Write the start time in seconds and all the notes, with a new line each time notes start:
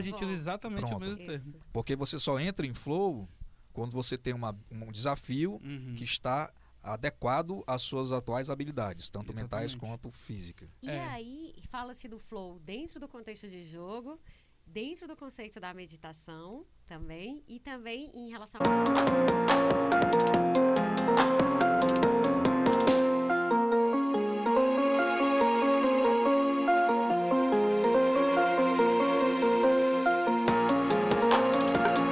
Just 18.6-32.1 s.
Already playing: A#2 C#3 F3 A#3
18.65 A#1 A#2 A#3 A#4, kick, closed hi-hat
18.86 C#3 C#4 C#5, closed hi-hat
18.97 clap
19.07 A#1 F3 C4 C5, kick, closed hi-hat
19.28 A#1 A#3 A#4, kick, closed hi-hat
19.49 A#2 C#4 C#5, clap, closed hi-hat
19.70 A#1 C#3, kick
19.92 C#2 A#2 F4 F5, cross-stick, closed hi-hat
20.02 A#1, kick
20.12 F3 A#3 A#4, closed hi-hat, open hi-hat
20.20 closed hi-hat
20.27 closed hi-hat
20.34 F1 F2 F3 F4, kick, closed hi-hat
20.55 C3 C4 C5, closed hi-hat
20.76 F3 G#3 G#4, closed hi-hat
20.97 C4, closed hi-hat
21.08 A#3 A#4
21.18 G#1 F2 C4 C5, clap, closed hi-hat
21.29 F1
21.39 F1 C3 C#4 C#5, kick
21.61 F2 F4 F5, cross-stick, closed hi-hat
21.71 C2
21.81 F3 C4 C5, closed hi-hat, open hi-hat
21.89 closed hi-hat
21.96 closed hi-hat
22.03 F1 F2 A#3 A#4, kick, closed hi-hat
22.24 C3 C#4 C#5, closed hi-hat
22.35 F2
22.45 F1 F3 C4 C5, kick, closed hi-hat
22.66 F1 A#3 C4 A#4, kick, closed hi-hat, open hi-hat
22.73 closed hi-hat
22.80 closed hi-hat
22.87 C4 C5, kick, snare
23.30 F4 F5
23.51 A#3 A#4
23.72 A#3 F4 G#4 A#4 C#5
23.93 C#4 C#5
24.14 G#3 G#4
24.46 A#3 A#4
24.56 C4 C5
24.77 C#4 C#5
24.99 F4 F5
25.20 C#4 C#5
25.41 A#3 A#4
25.62 C#4 C#5
25.83 C4 C5
26.04 A#3 A#4
26.25 C#4 C#5
26.68 F4 F5
26.89 A#3 A#4
27.10 F3 F4 A#4 C5
27.31 C4 C5
27.52 G#3 G#4
27.84 A#3 A#4
27.94 C4 C5
28.15 C#4 C#5
28.37 F4 F5
28.58 C4 C5
28.79 A#3 A#4
29.00 C#4 C#5
29.21 C4 C5
29.42 A#3 A#4
29.63 C4 C5
30.06 F4 F5
30.27 A#3 A#4
30.48 A#1 A#2 A#3 G#4 A#4 C#5, kick, closed hi-hat
30.69 C#3 C#4 C#5, closed hi-hat
30.90 G#1 F3 G#3 G#4, closed hi-hat
31.11 A#1 A#3, kick, closed hi-hat
31.22 A#3 A#4
31.32 A#2 C4 C5, clap, closed hi-hat
31.54 C#3 C#4 C#5, closed hi-hat
31.61 closed hi-hat
31.68 closed hi-hat
31.75 A#1 A#2 F4 F5, kick, closed hi-hat
31.85 cross-stick
31.95 F3 C#4 C#5, closed hi-hat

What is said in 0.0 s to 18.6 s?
gente usa exatamente Pronto. o mesmo Isso. termo. Porque você só entra em flow quando você tem uma, um desafio Uhum. que está adequado às suas atuais habilidades, tanto mentais Exatamente. quanto físicas. E É. aí, fala-se do flow dentro do contexto de jogo, dentro do conceito da meditação também, e também em relação